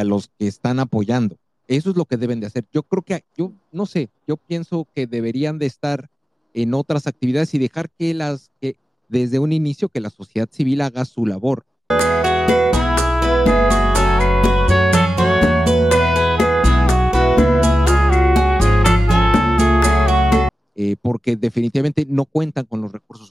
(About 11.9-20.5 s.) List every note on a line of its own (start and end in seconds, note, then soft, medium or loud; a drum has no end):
11.90 12.67 E2 medium
11.90 12.00 F#4 medium
11.90 12.23 G#4 loud
11.90 12.23 B4 medium
11.99 12.72 B2 medium
11.99 12.73 E3 medium
11.99 12.73 G#3 medium
11.99 12.73 B3 medium
11.99 12.72 E4 medium
11.99 high bongo medium
11.99 high conga soft
11.99 claves medium
11.99 maracas medium
12.24 12.70 F#4 medium
12.24 12.48 G#4 medium
12.24 high conga soft
12.24 maracas soft
12.48 12.73 B4 medium
12.48 high bongo medium
12.48 high conga medium
12.48 claves medium
12.48 maracas soft
12.73 13.42 B1 medium
12.73 12.97 E3 medium
12.73 12.97 G#3 medium
12.73 12.97 B3 medium
12.73 12.97 E4 medium
12.73 13.43 E4 medium
12.73 13.21 G#4 medium
12.73 high bongo soft
12.73 maracas medium
12.97 muted steel-string acoustic guitar stroke medium
12.97 high bongo medium
12.97 high conga soft
12.97 maracas medium
13.22 13.45 E3 medium
13.22 13.46 G#3 medium
13.22 13.46 B3 medium
13.22 13.46 E4 medium
13.22 13.70 B4 medium
13.22 high bongo soft
13.22 high conga soft
13.22 maracas soft
13.46 14.62 F#1 loud
13.46 13.95 E3 soft
13.46 13.95 G#3 soft
13.46 13.95 B3 medium
13.46 13.96 E4 medium
13.46 13.97 G#4 medium
13.46 high bongo soft
13.46 low bongo medium
13.46 high conga medium
13.46 claves medium
13.46 maracas soft
13.70 13.95 F#4 medium
13.70 high bongo soft
13.70 high conga medium
13.70 maracas medium
13.95 14.68 C#3 medium
13.95 14.68 F#3 medium
13.95 14.69 A3 medium
13.95 14.43 C#4 medium
13.95 14.68 C#4 medium
13.95 14.68 F#4 medium
13.95 14.21 A4 medium
13.95 high bongo medium
13.95 high conga soft
13.95 maracas medium
14.19 14.69 B4 medium
14.19 high conga soft
14.19 claves medium
14.19 maracas soft
14.44 14.92 F#4 medium
14.44 high bongo medium
14.44 high conga medium
14.44 maracas soft
14.68 15.38 F#2 loud
14.68 14.93 F#3 medium
14.68 14.93 A3 medium
14.68 14.93 C#4 medium
14.68 14.92 F#4 medium
14.68 14.92 C#5 medium
14.68 high bongo soft
14.68 high conga soft
14.68 maracas medium
14.93 15.17 C#4 medium
14.93 15.05 A4 medium
14.93 muted steel-string acoustic guitar stroke medium
14.93 high bongo medium
14.93 high conga soft
14.93 low conga medium
14.93 claves medium
14.93 maracas medium
15.17 15.41 F#3 medium
15.17 15.42 A3 medium
15.17 15.42 C#4 medium
15.17 15.41 F#4 medium
15.17 15.66 F#4 medium
15.17 15.64 C#5 loud
15.17 high bongo soft
15.17 high conga soft
15.17 low conga medium
15.17 maracas soft
15.41 16.58 E2 medium
15.41 15.90 F#3 soft
15.41 15.91 A3 medium
15.41 15.91 C#4 medium
15.41 15.91 F#4 medium
15.41 high bongo soft
15.41 low bongo medium
15.41 high conga medium
15.41 maracas soft
15.66 16.14 B4 medium
15.66 high bongo soft
15.66 high conga medium
15.66 maracas medium
15.91 16.64 B2 medium
15.91 16.64 E3 medium
15.91 16.66 G#3 medium
15.91 16.64 B3 medium
15.91 16.64 E4 medium
15.91 16.37 B4 loud
15.91 high bongo medium
15.91 high conga soft
15.91 claves medium
15.91 maracas medium
16.16 16.40 G#4 medium
16.16 high conga soft
16.16 maracas soft
16.38 16.89 G#4 medium
16.38 16.64 B4 medium
16.38 high bongo medium
16.38 high conga loud
16.38 claves medium
16.38 maracas soft
16.64 17.10 B1 medium
16.64 16.89 E3 medium
16.64 16.89 G#3 medium
16.64 16.89 B3 medium
16.64 16.88 E4 medium
16.64 17.12 G#4 medium
16.64 high bongo soft
16.64 maracas medium
16.88 17.13 F#4 medium
16.88 muted steel-string acoustic guitar stroke medium
16.88 high bongo medium
16.88 high conga soft
16.88 maracas medium
17.13 17.36 B1 medium
17.13 17.38 G#3 medium
17.13 17.38 B3 medium
17.13 17.38 E4 medium
17.13 17.39 F#4 medium
17.13 17.61 B4 medium
17.13 high bongo soft
17.13 high conga soft
17.13 maracas soft
17.17 17.37 E3 medium
17.37 18.53 C#2 loud
17.37 17.86 E3 soft
17.37 17.87 G#3 soft
17.37 17.87 B3 medium
17.37 17.89 E4 medium
17.37 17.87 E4 medium
17.37 high bongo soft
17.37 low bongo medium
17.37 high conga medium
17.37 claves medium
17.37 maracas soft
17.62 17.87 G#4 medium
17.62 high bongo soft
17.62 high conga medium
17.62 maracas medium
17.87 18.86 C#3 medium
17.87 18.61 G#3 medium
17.87 18.61 C#4 medium
17.87 18.34 F4 medium
17.87 18.12 G#4 medium
17.87 high bongo medium
17.87 maracas medium
18.10 18.62 F#4 loud
18.10 high conga soft
18.10 claves medium
18.10 maracas soft
18.36 18.84 G#4 medium
18.36 high bongo medium
18.36 high conga medium
18.36 maracas soft
18.60 19.30 G#1 medium
18.60 18.85 F3 medium
18.60 18.85 G#3 medium
18.60 18.85 C#4 medium
18.60 18.84 F4 medium
18.60 18.84 G#4 medium
18.60 high bongo soft
18.60 high conga soft
18.60 maracas medium
18.84 19.09 F4 medium
18.84 18.95 A4 medium
18.84 muted steel-string acoustic guitar stroke medium
18.84 high bongo medium
18.84 high conga soft
18.84 low conga medium
18.84 claves medium
18.84 maracas medium
19.09 19.33 F3 medium
19.09 19.33 G#3 medium
19.09 19.34 C#4 medium
19.09 19.33 F4 medium
19.09 19.60 A4 loud
19.09 19.58 G#5 medium
19.09 high bongo soft
19.09 high conga soft
19.09 low conga medium
19.09 maracas soft
19.34 20.49 C#2 medium
19.34 19.82 F3 soft
19.34 19.82 G#3 soft
19.34 19.83 C#4 medium
19.34 19.83 F4 medium
19.34 high bongo soft
19.34 low bongo loud
19.34 high conga medium
19.34 maracas soft
19.58 20.07 A3 medium
19.58 20.09 G#4 medium
19.58 high bongo soft
19.58 high conga medium
19.58 maracas medium
19.82 20.49 C#3 medium
19.82 20.49 F#3 medium
19.82 20.49 A3 medium
19.82 20.49 C#4 medium
19.82 20.49 F#4 medium
19.82 high bongo medium
19.82 claves medium
19.82 maracas medium
20.07 20.49 F#4 medium
20.07 20.32 F#4 medium
20.07 high conga soft
20.07 maracas soft
20.32 20.49 A4 medium
20.32 high bongo medium
20.32 high conga loud
20.32 claves medium
20.32 maracas soft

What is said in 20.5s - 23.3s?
eh, porque definitivamente no cuentan con los recursos